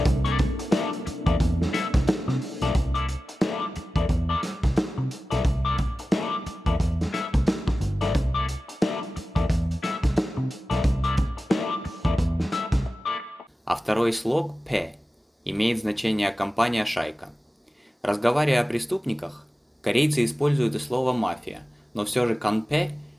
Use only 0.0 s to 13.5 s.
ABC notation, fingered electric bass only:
X:1
M:4/4
L:1/16
Q:"Swing 16ths" 1/4=89
K:Cmix
V:1 name="Fingered electric bass" clef=bass
C,,3 z4 E,, E,,2 z C,, z C, z =B,,, | C,,3 z4 E,, E,,2 z C,, z C, z =B,,, | C,,3 z4 E,, E,,2 z C,, z2 G,,,2 | C,,3 z4 E,, E,,2 z C,, z C, z =B,,, |
C,,3 z4 E,, E,,2 z C,, z4 |]